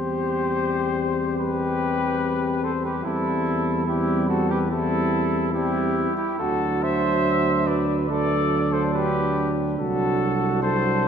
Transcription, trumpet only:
Already playing: C5
1.39 B4
2.65 C5
2.85 B4
3.06 A4
3.89 G4
4.30 A4
4.52 B4
4.72 A4
5.54 G4
6.17 G4
6.39 A4
6.83 E5
7.67 D5
8.09 D5
8.73 C5
8.93 B4
9.79 A4
10.63 C5

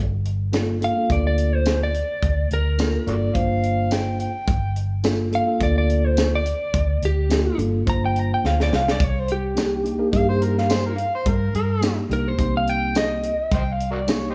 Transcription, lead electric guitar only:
0.84 F5
1.12 D5
1.27 D5
1.55 C5
1.83 D5
2.53 A#4
5.35 F5
5.63 D5
5.78 D5
6.07 C5
6.35 D5
7.05 G4
7.89 A#5
8.05 G5
8.19 A#5
8.34 G5
8.46 F5
8.63 D5
8.75 F5
8.91 D5
9.04 C#5
9.19 C5
9.32 G4
12.13 A#4
12.28 C5
12.57 F5
12.70 G5
12.97 D#5

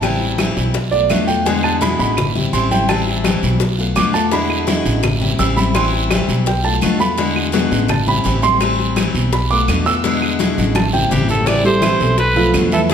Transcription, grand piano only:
0.03 G5
0.91 D5
1.10 E5
1.27 G5
1.46 G#5
1.64 A5
1.81 B5
1.99 B5
2.53 C6
2.71 G5
2.89 A5
3.96 D6
4.14 A5
4.32 B5
5.39 E6
5.57 B5
5.75 C6
6.47 G5
6.65 A5
7.00 B5
7.90 A5
8.08 B5
8.43 C6
9.33 B5
9.51 D6
9.86 E6
10.76 A5
10.93 G5
11.64 G3 G4 A4
11.82 E3 E4 E5
12.01 A4
12.36 F3 F4 A4
12.72 E3 E4 E5
12.90 E3

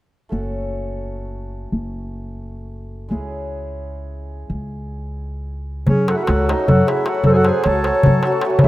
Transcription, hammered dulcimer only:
0.29 A3 C#4 F#4 A4
3.09 G#3 C#4 E4 G#4
6.09 F#3 A3 C#4 F#4
6.49 F#3 A3 C#4 F#4
6.87 F#3 A3 C#4 F#4
7.05 F#3 A3 C#4 F#4
7.46 F#3 A3 C#4 F#4
7.87 F#3 A3 C#4 F#4
8.25 F#3 A3 C#4 F#4
8.44 F#3 A3 C#4 F#4

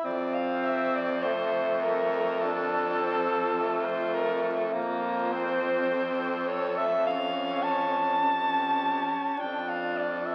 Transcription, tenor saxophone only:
0.04 C4
1.24 A3
2.43 D4
3.00 C4
3.59 A3
4.73 A#3
5.32 C4
7.04 C#4
8.21 C#4
9.37 D4

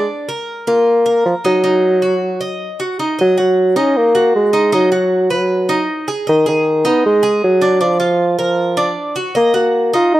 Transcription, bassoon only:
0.68 A#3
1.26 F3
1.45 F#3
3.21 F#3
3.39 F#3
3.77 C#4
3.97 A#3
4.36 G#3
4.74 F#3
5.31 F#3
6.29 D#3
6.48 D#3
6.86 B3
7.06 G#3
7.44 F#3
7.82 F3
8.39 F3
9.37 A#3
9.56 A#3
9.95 F4
10.14 D#4

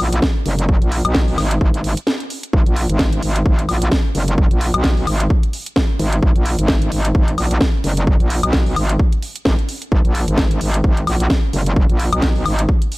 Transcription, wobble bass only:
0.00 A#1
0.46 F#1
0.82 A#1
1.05 B1
1.38 G#1
1.61 G#1
2.53 G#1
2.66 A#1
2.90 G#1
3.23 G#1
3.46 G#1
3.69 A#1
4.15 F#1
4.51 A#1
4.74 B1
5.07 G#1
5.99 G#1
6.23 G#1
6.36 A#1
6.59 G#1
6.92 G#1
7.15 G#1
7.38 A#1
7.84 F#1
8.20 A#1
8.43 B1
8.76 G#1
9.46 G#1
9.92 G#1
10.05 A#1
10.28 G#1
10.61 G#1
10.84 G#1
11.07 A#1
11.53 F#1
11.90 A#1
12.13 B1
12.46 G#1

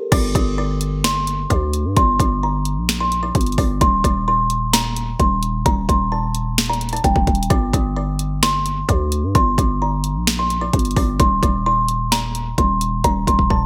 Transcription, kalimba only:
0.12 D6
0.35 D#6
0.58 D6
1.04 C6
1.50 D6
1.97 C6
2.19 D6
2.43 A#5
3.00 C6
3.23 D6
3.58 D6
3.81 C6
4.04 D6
4.28 C6
4.73 A#5
5.20 C6
5.66 A#5
5.89 C6
6.12 A5
6.69 A#5
6.93 A5
7.04 G5
7.50 D6
7.73 D#6
7.96 D6
8.43 C6
8.89 D6
9.35 C6
9.58 D6
9.82 A#5
10.39 C6
10.61 D6
10.97 D6
11.20 C6
11.43 D6
11.66 C6
12.12 A#5
12.58 C6
13.04 A#5
13.28 C6
13.51 A5

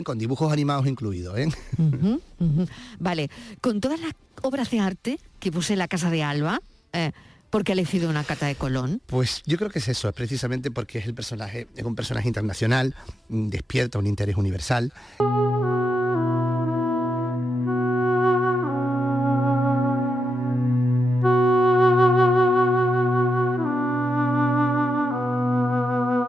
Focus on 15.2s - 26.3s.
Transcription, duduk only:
Already playing: G#4
15.59 G#4
15.63 F#4
16.15 E4
16.66 E4
17.66 F#4
18.64 D4
18.69 C#4
21.24 F#4
23.58 E4
23.65 D4
25.12 B3

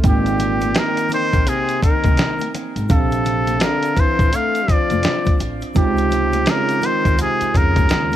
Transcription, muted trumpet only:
0.08 G4
0.79 A#4
1.14 C5
1.49 G#4
1.83 A#4
2.92 A4
3.63 A#4
4.00 C5
4.36 F5
4.72 D5
5.77 G4
6.50 A#4
6.86 C5
7.21 G#4
7.57 A#4

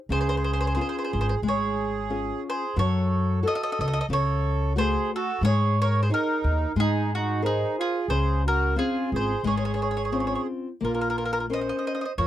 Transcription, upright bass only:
0.09 C#2
1.13 G#1
1.42 G#1
2.77 F#2
3.79 C#2
4.09 C#2
5.41 G#2
6.44 D#2
6.76 G#2
8.08 C#2
9.12 G#1
9.43 G#1
10.82 A#1
12.18 F2

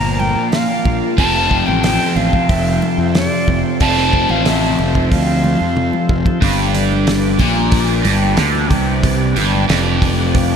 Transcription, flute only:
Already playing: A#5
0.19 G5
0.51 F5
1.18 A5
1.67 G5
2.16 F5
2.49 E5
3.16 D5
3.81 A5
4.31 F5
4.48 E5
5.13 F5

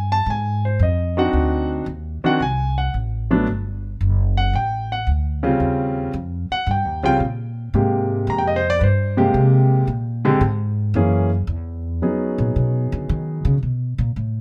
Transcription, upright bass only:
Already playing: G2
0.26 G#2
0.79 F2
1.33 D2
1.86 D#2
2.23 muted upright bass stroke
2.40 C2
2.94 A1
3.47 G1
4.01 F#1
4.53 A1
5.07 D2
5.60 D#2
6.13 F2
6.50 muted upright bass stroke
6.66 G2
6.85 D#2
7.03 C#2
7.20 A#2
7.74 G#2
8.27 F2
8.81 G2
9.34 C3
9.87 A#2
10.41 G#2
10.94 F#2
11.47 E2
12.38 A#2
12.56 B2
12.92 D3
13.09 D#3
13.45 C#3
13.63 B2
13.98 A#2
14.16 A2

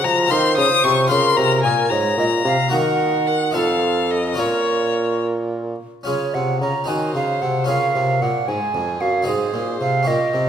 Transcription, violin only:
0.04 A#5
0.31 C6
0.57 D#6
0.84 C#6
1.09 C6
1.37 A#5
1.63 G#5
1.90 A#5
2.71 A#4
3.27 F#5
3.55 F5
4.11 D#5
4.39 C#5
6.88 C5
7.68 A#4
8.48 G#4
9.27 C5
10.07 G4

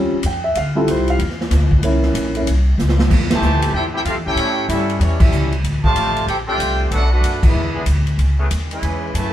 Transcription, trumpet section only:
3.34 G4 C5 E5 A5
3.76 E4 A4 C5 G5
3.96 E4 A4 C5 G5
4.07 C4 G4 A4 F5
4.26 E4 A4 C#5 G5
4.69 C#4 G4 A4 E5
5.00 A3 E4 G4 C#5
5.20 C#4 G4 A4 E5
5.85 F4 C5 D5 A5
6.28 E4 A4 C5 G5
6.48 F4 C5 D5 G5
6.92 D4 A4 B4 F#5
7.12 D4 A4 B4 F#5
7.46 D4 G#4 B4 E5
8.72 E4 B4 C#5 G#5
9.15 E4 B4 C#5 A5

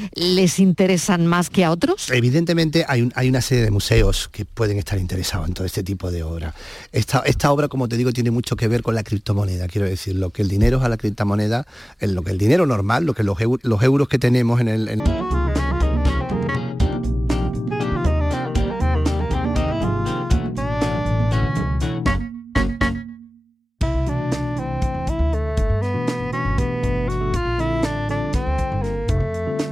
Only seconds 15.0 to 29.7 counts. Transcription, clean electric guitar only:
15.05 F3 A#3 C#4 G#4
15.56 F3 A#3 C#4 G#4
15.80 A#3 C#4 G#4
16.05 F3 A#3 C#4 G#4
16.56 F3 A#3 C#4 G#4
16.80 F3 A#3 D4 G4
17.31 F3 A#3 D4 G4
17.80 F3 A#3 D4 G4
18.30 F3 A#3 D4 G4
18.55 D#3 A#3 C4 G4
19.05 D#3 A#3 C4 G4
19.31 A#3 C4 G4
19.55 D#3 A#3 C4 G4
20.05 D#3 A#3 C4 G4
20.30 E3 A3 C#4 F#4
20.80 E3 A3 C#4 F#4
21.31 E3 A3 C#4 F#4
21.81 E3 A3 C#4 F#4
22.07 F#3 A#3 C#4
22.57 F#3 A#3 C#4
22.81 F#3 A#3 C#4

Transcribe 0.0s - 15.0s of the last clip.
les interesan más que a otros. Evidentemente hay, un- hay una serie de museos que pueden estar interesados en todo este tipo de obra. Esta, esta obra, como te digo, tiene mucho que ver con la criptomoneda. Quiero decir, lo que el dinero es a la criptomoneda, en lo que el dinero normal, lo que los, eu- los euros que tenemos en